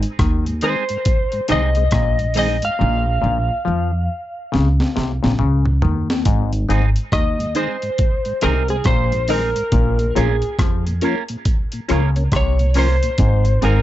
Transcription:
0.03 closed hi-hat
0.19 upright bass D#2, clav D#3, kick, cross-stick, closed hi-hat
0.46 tonewheel organ G#2, closed hi-hat
0.61 tonewheel organ D#3 G#3 C4, clean electric guitar G#3 C4 D#4 G#4, synth stab D#4 G#4 C5 D#5, lead electric guitar C5, closed hi-hat
0.89 tonewheel organ G#2, closed hi-hat
1.05 kick, closed hi-hat
1.32 tonewheel organ G#2, closed hi-hat
1.48 upright bass C2, clav C3, tonewheel organ D#3 G#3 C4, clean electric guitar G#3 C4 D#4 G#4, synth stab D#4 G#4 C5 D#5, lead electric guitar D#5, cross-stick, closed hi-hat
1.75 tonewheel organ G#3 C4, synth stab C5 D#5, closed hi-hat
1.91 upright bass A#1, clav A#2, kick, cross-stick, closed hi-hat
2.19 tonewheel organ G#2, closed hi-hat
2.34 tonewheel organ D#3 G#3 C4, clean electric guitar G#3 C4 D#4 G#4, synth stab D#4 G#4 C5 D#5, open hi-hat
2.39 lead electric guitar D#5
2.62 tonewheel organ G#2, lead electric guitar F5, closed hi-hat
2.79 upright bass A#1, clav A#2
3.22 upright bass A#1, clav A#2
3.65 upright bass F2, clav F3
4.52 upright bass C#2, clav C#3, snare
4.80 snare
4.96 upright bass C2, clav C3, snare
5.23 upright bass A#1, clav A#2, snare
5.39 upright bass C#2, clav C#3, mid tom
5.66 mid tom
5.82 upright bass D#2, clav D#3, floor tom
6.10 snare
6.25 upright bass G#1, clav G#2, kick, closed hi-hat
6.53 tonewheel organ G#2, closed hi-hat
6.69 upright bass G#1, clav G#2, tonewheel organ D#3 G#3 C4, clean electric guitar G#3 C4 D#4 G#4, synth stab D#4 G#4 C5 D#5, closed hi-hat
6.96 closed hi-hat
7.12 upright bass D#2, clav D#3, lead electric guitar D#5, kick, cross-stick, closed hi-hat
7.39 tonewheel organ G#2, closed hi-hat
7.55 tonewheel organ D#3 G#3 C4, clean electric guitar G#3 C4 D#4 G#4, synth stab D#4 G#4 C5 D#5, lead electric guitar C5, closed hi-hat
7.82 tonewheel organ G#2, closed hi-hat
7.98 kick, closed hi-hat
8.25 tonewheel organ G#2, closed hi-hat
8.41 upright bass C2, clav C3, tonewheel organ D#3 G#3 C4, clean electric guitar G#3 C4 D#4 G#4, synth stab D#4 G#4 C5 D#5, lead electric guitar A#4, cross-stick, closed hi-hat
8.68 tonewheel organ G#3 C4, lead electric guitar G#4, synth stab C5 D#5, closed hi-hat
8.84 upright bass A#1, clav A#2, lead electric guitar C5, kick, cross-stick, closed hi-hat
9.12 tonewheel organ G#2, closed hi-hat
9.28 tonewheel organ D#3 G#3 C4, clean electric guitar G#3 C4 D#4 G#4, synth stab D#4 G#4 C5 D#5, lead electric guitar A#4, open hi-hat
9.56 tonewheel organ G#2, closed hi-hat
9.72 upright bass A#1, clav A#2, kick, closed hi-hat
9.99 tonewheel organ A#2, closed hi-hat
10.15 upright bass A#1, clav A#2, tonewheel organ F3 A#3 C#4, clean electric guitar A#3 C#4 F4 A#4, synth stab C#4 F4 A#4 C#5, lead electric guitar G#4, closed hi-hat
10.42 closed hi-hat
10.59 upright bass F2, clav F3, kick, cross-stick, closed hi-hat
10.87 tonewheel organ A#2, closed hi-hat
11.01 tonewheel organ F3 A#3 C#4, clean electric guitar A#3 C#4 F4 A#4, synth stab C#4 F4 A#4 C#5, closed hi-hat
11.28 tonewheel organ A#2, closed hi-hat
11.45 kick, closed hi-hat
11.72 tonewheel organ A#2, closed hi-hat
11.88 upright bass C#2, clav C#3, tonewheel organ F3 A#3 C#4, clean electric guitar A#3 C#4 F4 A#4, synth stab C#4 F4 A#4 C#5, cross-stick, closed hi-hat
12.16 tonewheel organ A#3 C#4, synth stab A#4 C#5, muted clean electric guitar stroke, closed hi-hat
12.32 upright bass C2, clav C3, kick, cross-stick, closed hi-hat
12.36 lead electric guitar C#5
12.59 tonewheel organ A#2, closed hi-hat
12.74 tonewheel organ F3 A#3 C#4, clean electric guitar A#3 C#4 F4 A#4, synth stab C#4 F4 A#4 C#5, open hi-hat
12.79 lead electric guitar C5
13.03 tonewheel organ A#2, closed hi-hat
13.18 upright bass G#1, clav G#2, kick, closed hi-hat
13.45 tonewheel organ G#2, closed hi-hat
13.62 upright bass G#1, clav G#2, tonewheel organ D#3 G#3 C4, clean electric guitar G#3 C4 D#4 G#4, synth stab C4 D#4 G#4 C5, lead electric guitar A#4, closed hi-hat

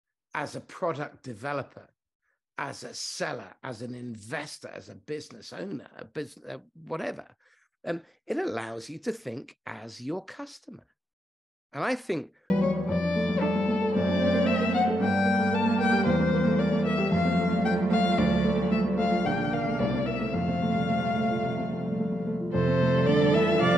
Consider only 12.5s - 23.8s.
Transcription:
Already playing: grand piano E2 G3 G4, cello G3, viola G4, violin B4
12.50 grand piano F#3
12.62 grand piano G3, violin C#5
12.76 grand piano C#5
12.88 grand piano F2, violin D5
13.02 grand piano D4
13.16 grand piano A3
13.29 grand piano G3
13.41 cello A3, grand piano A3, viola D4, violin A4
13.55 grand piano G3
13.68 grand piano A3
13.82 grand piano A4
13.94 grand piano F#2, cello A3, viola C4, violin D5
14.09 grand piano D4
14.22 grand piano C4
14.34 grand piano A#3
14.46 grand piano C4, violin E5
14.61 grand piano A#3
14.73 grand piano C4, violin F#5
14.88 grand piano A4
15.00 grand piano G2, cello G3, viola A#3, violin G5
15.13 grand piano D4
15.26 grand piano A#3
15.39 grand piano A3
15.53 grand piano A#3, violin A5
15.65 grand piano A3
15.79 grand piano A#3, violin G5
15.92 grand piano G4
16.06 grand piano E2, violin C5
16.20 grand piano C4
16.33 grand piano A#3
16.46 grand piano A3
16.59 grand piano A#3, violin D5
16.72 grand piano A3
16.85 grand piano A#3, violin E5
16.98 grand piano G4
17.12 grand piano F2, cello F3, viola A3, violin F5
17.25 grand piano C4
17.38 grand piano A3
17.52 grand piano G3
17.65 grand piano A3, violin G5
17.79 grand piano G3
17.91 grand piano A3, violin F5
18.04 grand piano F4
18.18 grand piano D2, violin D5
18.30 grand piano D4
18.44 grand piano A3
18.58 grand piano G3
18.71 grand piano A3, violin E5
18.84 grand piano G3
18.97 grand piano A3, violin F5
19.11 grand piano F4
19.25 grand piano A#1, cello D3, viola A#3, violin G5
19.38 grand piano D4
19.53 grand piano A#3, violin F5
19.66 grand piano A3
19.79 grand piano C2, cello C3, violin D5
19.93 grand piano C4
20.06 grand piano A#3, violin E5
20.21 grand piano A3
20.33 grand piano F2, viola A3, violin F5
20.48 grand piano C4
20.62 grand piano A3
20.75 grand piano G3
20.90 grand piano A3
21.03 grand piano G3
21.17 grand piano A3
21.31 grand piano F4
21.44 grand piano C3
21.58 grand piano C4
21.72 grand piano A3
21.85 grand piano G3
21.99 grand piano A3
22.12 grand piano G3
22.27 grand piano A3
22.40 grand piano F4
22.53 grand piano F2, cello C3, viola A4, violin C5
22.68 grand piano C4
22.82 grand piano A3
22.95 grand piano G3
23.07 cello D3, grand piano A3, violin D5
23.21 grand piano G3
23.33 cello E3, grand piano A3, violin E5
23.48 grand piano F4
23.59 grand piano C3, cello F3, viola D5, violin F5
23.75 grand piano C4

